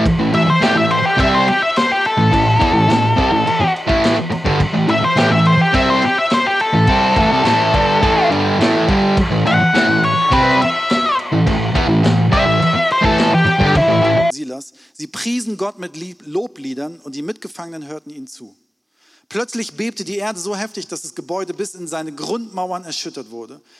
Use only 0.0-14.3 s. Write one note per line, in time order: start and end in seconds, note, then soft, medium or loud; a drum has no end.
0.06 kick loud
0.06 crash medium
0.19 0.32 A2 medium
0.19 0.32 E3 medium
0.33 0.45 A2 medium
0.33 0.48 E3 medium
0.33 0.48 E5 loud
0.33 crash medium
0.47 0.62 C5 medium
0.47 muted distorted electric guitar stroke medium
0.61 0.75 A2 medium
0.61 0.75 E3 loud
0.61 0.76 G4 medium
0.61 snare loud
0.61 crash medium
0.76 0.99 A2 medium
0.76 0.99 E3 medium
0.76 0.90 E5 loud
0.91 1.04 C5 medium
0.91 crash medium
1.06 1.19 G4 medium
1.17 1.45 C3 loud
1.17 1.46 G3 loud
1.17 1.46 C4 loud
1.17 1.33 E5 medium
1.17 kick loud
1.17 crash medium
1.35 1.48 C5 medium
1.48 1.61 G4 medium
1.48 crash medium
1.62 1.76 E5 loud
1.76 1.90 C5 medium
1.76 snare loud
1.76 crash medium
1.92 2.04 G4 medium
2.05 3.72 A4 medium
2.05 crash medium
2.17 2.31 A2 medium
2.17 2.31 E3 medium
2.32 2.55 A2 medium
2.32 2.55 E3 medium
2.32 kick medium
2.32 crash medium
2.60 2.72 E3 medium
2.60 2.73 B3 loud
2.60 kick loud
2.60 crash medium
2.73 2.86 A2 medium
2.73 2.87 E3 medium
2.88 3.11 A2 medium
2.88 3.12 E3 medium
2.88 snare loud
2.88 crash medium
3.16 3.30 C3 medium
3.16 3.31 G3 loud
3.16 kick loud
3.16 crash medium
3.32 3.45 A2 medium
3.32 3.46 E3 medium
3.46 muted distorted electric guitar stroke medium
3.46 crash medium
3.60 muted distorted electric guitar stroke medium
3.76 crash medium
3.87 4.15 A2 loud
3.87 4.16 E3 medium
3.87 4.16 A3 loud
3.87 kick loud
4.04 snare loud
4.04 crash medium
4.16 muted distorted electric guitar stroke medium
4.30 muted distorted electric guitar stroke medium
4.30 crash medium
4.44 4.58 G2 loud
4.44 4.59 D3 loud
4.44 kick loud
4.60 kick loud
4.60 crash medium
4.73 4.86 A2 medium
4.73 4.86 E3 medium
4.87 5.00 A2 medium
4.87 5.02 E3 medium
4.87 5.03 E5 medium
4.87 crash medium
5.02 5.17 C5 medium
5.02 muted distorted electric guitar stroke medium
5.16 5.30 A2 loud
5.16 5.30 E3 loud
5.16 5.31 G4 medium
5.16 snare loud
5.16 crash medium
5.31 5.54 A2 medium
5.31 5.54 E3 medium
5.31 5.45 E5 loud
5.45 5.60 C5 medium
5.45 crash medium
5.61 5.74 G4 medium
5.72 6.01 C3 medium
5.72 6.01 G3 loud
5.72 6.02 C4 loud
5.72 5.88 E5 medium
5.72 kick loud
5.72 crash medium
5.90 6.03 C5 medium
6.02 6.18 G4 medium
6.02 crash medium
6.18 6.31 E5 loud
6.30 6.46 C5 medium
6.30 snare loud
6.30 crash medium
6.47 6.60 G4 loud
6.60 8.28 A4 loud
6.60 crash medium
6.73 6.88 A2 medium
6.73 6.88 E3 medium
6.87 7.16 C3 medium
6.87 7.16 G3 loud
6.87 7.17 C4 loud
6.87 kick loud
6.87 crash medium
7.17 7.30 A2 medium
7.17 7.31 E3 loud
7.17 kick loud
7.17 crash medium
7.32 7.44 C3 medium
7.32 7.45 G3 loud
7.44 7.72 A2 medium
7.44 7.73 E3 medium
7.44 7.73 A3 loud
7.44 snare loud
7.44 crash medium
7.74 8.01 G2 medium
7.74 8.02 D3 loud
7.74 8.02 G3 loud
7.74 kick loud
7.74 crash medium
8.02 8.30 A2 loud
8.02 8.30 E3 medium
8.02 8.30 A3 loud
8.02 kick loud
8.02 crash medium
8.31 8.58 G2 medium
8.31 8.59 D3 medium
8.31 8.59 G3 loud
8.31 crash medium
8.60 8.87 A2 medium
8.60 8.88 E3 loud
8.60 8.88 A3 loud
8.60 snare loud
8.60 crash medium
8.88 9.16 G2 medium
8.88 9.16 D3 loud
8.88 9.16 G3 loud
8.88 kick loud
8.88 crash medium
9.17 kick loud
9.17 crash medium
9.31 9.45 A2 medium
9.31 9.45 E3 medium
9.46 9.59 A2 medium
9.46 9.60 E3 medium
9.46 10.02 F#5 medium
9.46 crash medium
9.60 muted distorted electric guitar stroke medium
9.74 9.87 A2 loud
9.74 9.87 E3 loud
9.74 snare loud
9.74 crash medium
9.88 10.11 A2 medium
9.88 10.11 E3 medium
10.03 10.31 C#5 medium
10.03 crash medium
10.31 10.58 C3 loud
10.31 10.59 G3 loud
10.31 10.59 C4 loud
10.31 10.60 B4 medium
10.31 kick loud
10.31 crash medium
10.61 11.16 E5 loud
10.61 crash medium
10.89 snare loud
10.89 crash medium
11.19 crash medium
11.32 11.45 A2 medium
11.32 11.45 E3 medium
11.46 11.69 A2 medium
11.46 11.69 E3 medium
11.46 kick medium
11.46 crash medium
11.74 11.87 E3 medium
11.74 11.88 B3 medium
11.74 kick loud
11.74 crash medium
11.88 12.02 A2 medium
11.88 12.03 E3 medium
12.03 12.26 A2 medium
12.03 12.26 E3 medium
12.03 snare loud
12.03 crash medium
12.31 12.45 C3 medium
12.31 12.45 G3 loud
12.31 12.88 E5 loud
12.31 kick loud
12.31 crash medium
12.46 12.59 A2 medium
12.46 12.60 E3 medium
12.60 muted distorted electric guitar stroke medium
12.60 crash medium
12.74 muted distorted electric guitar stroke medium
12.90 13.05 C5 loud
12.90 crash medium
13.02 13.30 A2 loud
13.02 13.31 E3 loud
13.02 13.31 A3 loud
13.02 13.32 A4 medium
13.02 kick medium
13.18 snare loud
13.18 crash medium
13.31 13.75 G4 medium
13.31 muted distorted electric guitar stroke medium
13.45 muted distorted electric guitar stroke medium
13.45 crash medium
13.59 13.73 G2 medium
13.59 13.74 D3 loud
13.59 kick medium
13.75 14.31 E4 loud
13.75 kick loud
13.75 crash medium
13.88 14.01 A2 medium
13.88 14.01 E3 medium
14.02 14.16 A2 medium
14.02 14.17 E3 medium
14.02 crash medium
14.17 muted distorted electric guitar stroke medium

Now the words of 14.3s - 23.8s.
Silas, sie priesen Gott mit Lobliedern und die Mitgefangenen hörten ihnen zu. Plötzlich bebte die Erde so heftig, dass das Gebäude bis in seine Grundmauern erschüttert wurde.